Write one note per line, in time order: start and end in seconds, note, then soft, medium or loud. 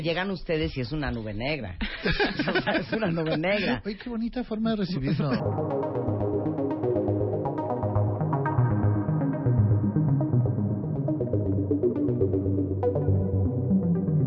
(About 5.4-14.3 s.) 5.45 5.55 G#2 medium
5.58 5.70 D#3 medium
5.70 5.82 C#3 loud
5.83 5.89 D#4 medium
5.95 6.05 B2 loud
6.08 6.17 G#2 medium
6.20 6.30 G#2 loud
6.33 6.42 G#2 medium
6.46 6.57 D#3 medium
6.58 6.70 C#3 loud
6.71 6.76 D#4 medium
6.83 6.92 B2 loud
6.95 7.05 G#2 loud
7.08 7.17 G#2 loud
7.20 7.30 G#2 medium
7.33 7.45 D#3 medium
7.45 7.57 C#3 loud
7.58 7.63 D#4 medium
7.70 7.80 B2 loud
7.83 7.92 G#2 loud
7.95 8.05 G#2 loud
8.08 8.17 G#2 medium
8.20 8.32 D#3 medium
8.33 8.45 C#3 loud
8.46 8.51 D#4 medium
8.58 8.67 B2 loud
8.70 8.80 G#2 loud
8.83 8.92 G#2 loud
8.96 9.05 G#2 medium
9.08 9.20 D#3 medium
9.21 9.33 C#3 loud
9.33 9.39 D#4 medium
9.46 9.55 B2 loud
9.58 9.67 G#2 loud
9.71 9.80 G#2 loud
9.83 9.92 G#2 medium
9.96 10.07 D#3 medium
10.08 10.20 C#3 loud
10.21 10.26 D#4 medium
10.33 10.42 B2 loud
10.46 10.55 G#2 loud
10.58 10.67 G#2 loud
10.71 10.80 G#2 medium
10.83 10.95 D#3 medium
10.95 11.07 C#3 loud
11.08 11.14 D#4 medium
11.20 11.30 B2 loud
11.33 11.42 G#2 loud
11.46 11.55 G2 loud
11.58 11.67 G2 medium
11.71 11.82 D3 medium
11.83 11.95 B2 loud
11.96 12.01 D4 medium
12.08 12.17 B2 loud
12.21 12.30 G2 loud
12.33 12.42 G2 loud
12.45 12.55 G2 medium
12.58 12.70 D3 medium
12.70 12.76 G2 medium
12.83 12.92 B3 loud
12.95 13.07 D3 loud
13.08 13.19 G2 loud
13.20 13.26 G2 medium
13.33 13.42 G2 medium
13.45 13.55 C3 medium
13.58 13.67 C3 medium
13.70 13.82 G3 medium
13.83 13.95 F3 medium
13.95 14.01 G4 medium
14.08 14.17 D#3 medium
14.20 14.26 C3 loud